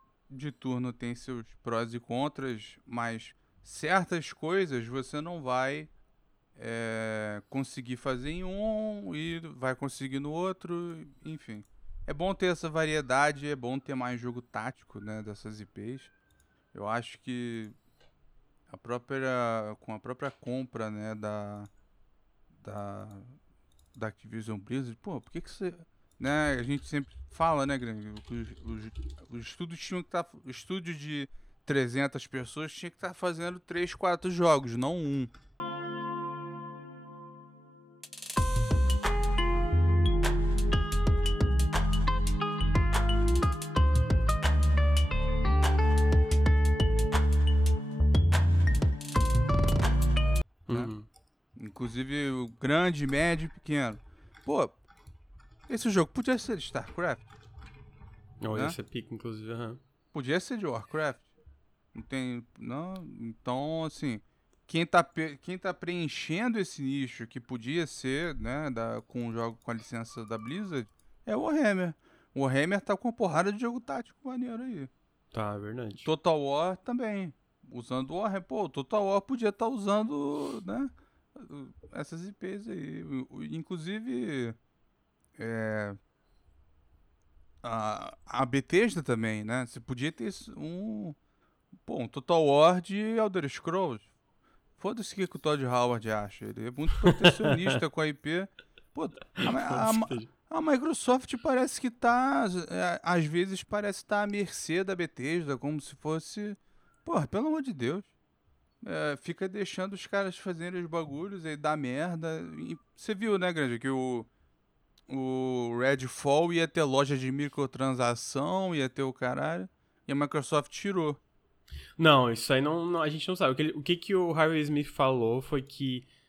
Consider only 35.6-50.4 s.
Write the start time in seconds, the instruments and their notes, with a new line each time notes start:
Already playing: clean electric guitar F4
38.03 closed hi-hat
38.13 closed hi-hat
38.18 closed hi-hat
38.22 closed hi-hat
38.26 closed hi-hat
38.30 closed hi-hat
38.33 analog synth bass F1, ambient pad D#3, clean electric guitar C5, kick, closed hi-hat
38.37 closed hi-hat, crash
38.42 closed hi-hat
38.46 ambient pad G#3
38.56 closed hi-hat, mid tom
38.71 analog synth bass C2, kick
38.90 closed hi-hat, claves
39.04 analog synth bass F1, clean electric guitar G#4, clap
39.23 closed hi-hat
39.38 clean electric guitar F4, claves
39.72 analog synth bass F2
40.06 analog synth bass F1, claves
40.25 clap, closed hi-hat
40.58 closed hi-hat
40.73 clean electric guitar G#4, kick, claves
40.92 analog synth bass F1, closed hi-hat
41.07 kick
41.26 closed hi-hat, claves
41.41 analog synth bass C2, kick
41.59 closed hi-hat
41.74 analog synth bass F1, clap
41.93 closed hi-hat, claves
42.08 clean electric guitar C5
42.27 closed hi-hat
42.41 clean electric guitar G#4
42.60 analog synth bass F1, claves
42.75 analog synth bass G#1, clean electric guitar F4, kick
42.94 clap, closed hi-hat
43.09 claves
43.28 analog synth bass C2, closed hi-hat
43.35 closed hi-hat
43.42 clean electric guitar G#4, kick, closed hi-hat
43.52 closed hi-hat
43.62 closed hi-hat
43.76 analog synth bass D2, ambient pad D3, clean electric guitar C5, kick, claves
43.95 closed hi-hat, mid tom
44.10 analog synth bass A1, kick
44.29 clean electric guitar D#5, closed hi-hat
44.37 ambient pad A3
44.44 analog synth bass D2, clap, claves
44.63 closed hi-hat
44.77 clean electric guitar D5
44.97 closed hi-hat, claves
45.11 analog synth bass D1, clean electric guitar C5
45.45 analog synth bass D2, clean electric guitar G4
45.64 clap, closed hi-hat, claves
45.79 clean electric guitar A4
45.98 closed hi-hat
46.12 kick
46.31 analog synth bass D2, closed hi-hat
46.46 clean electric guitar A4, kick
46.65 closed hi-hat
46.80 analog synth bass A1, kick, claves
46.99 closed hi-hat
47.13 analog synth bass D2, clap
47.33 closed hi-hat
47.47 claves
47.66 closed hi-hat
48.00 analog synth bass D2
48.15 analog synth bass F2, kick, claves
48.34 clap, closed hi-hat
48.67 analog synth bass A1, claves
48.75 closed hi-hat
48.82 kick
49.01 closed hi-hat
49.05 closed hi-hat
49.08 closed hi-hat
49.12 analog synth bass A#1, clean electric guitar C5, kick, closed hi-hat
49.16 closed hi-hat
49.21 closed hi-hat
49.25 closed hi-hat
49.30 closed hi-hat
49.35 ambient pad F3, closed hi-hat, mid tom
49.49 analog synth bass F1, clean electric guitar D5, kick
49.54 ambient pad A#3, kick
49.59 kick
49.64 kick
49.68 kick, closed hi-hat, cabasa, claves
49.72 kick
49.76 kick
49.79 analog synth bass A#1, kick, clap
50.02 closed hi-hat, cabasa
50.17 clean electric guitar D#5, claves
50.36 closed hi-hat, cabasa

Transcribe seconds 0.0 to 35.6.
de turno tem seus prós e contras, mas certas coisas você não vai é, conseguir fazer em um e vai conseguir no outro, enfim. É bom ter essa variedade, é bom ter mais jogo tático, né, dessas IPs. Eu acho que a própria com a própria compra, né, da da da Activision Blizzard, pô, por que que você, né, a gente sempre fala, né, Grande, os, os, os estúdios tinham que estar, o estúdio de 300 pessoas tinha que estar fazendo 3, 4 jogos, não um.